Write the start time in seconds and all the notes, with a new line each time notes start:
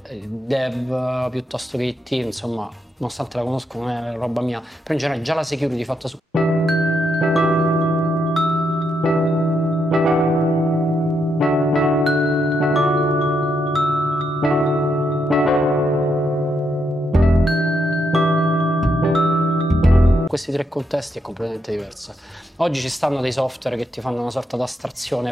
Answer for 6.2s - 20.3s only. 6.34 E3 D4 G4 E5
6.69 G6
7.21 E3 D4 G4 E5
7.35 E3 D4 F#4 E5 D6
7.44 G4
8.36 E6
9.03 E3 D4 G4 E5
9.91 E3 D4 G4 E5
10.04 E3 D4 G4 F#5
11.40 D3 D4 F#4 E5
11.73 D3 D4 E4 E5
11.81 F#4
12.06 F#6
12.60 D3 D4 F#4 E5
12.74 D3 D4 F4 D5 D6
12.82 F#4
13.75 E6
14.42 D3 D4 E4 E5
14.51 F#4
15.30 D3 D4 F#4 E5
15.45 D3 D4 F#4 C5
17.13 E1 E3 D4 G4 D#5
17.22 E5
17.47 G6
18.13 E3 D4 G4 E5 D6
18.83 B1
19.02 E3 D4 G4 D5
19.15 E6
19.70 D#1
19.83 E1 E3 D4 F#4 E5
19.91 G4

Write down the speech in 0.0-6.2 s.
eh, dev piuttosto che IT, insomma, nonostante la conosco non è roba mia, però in generale già la security fatta su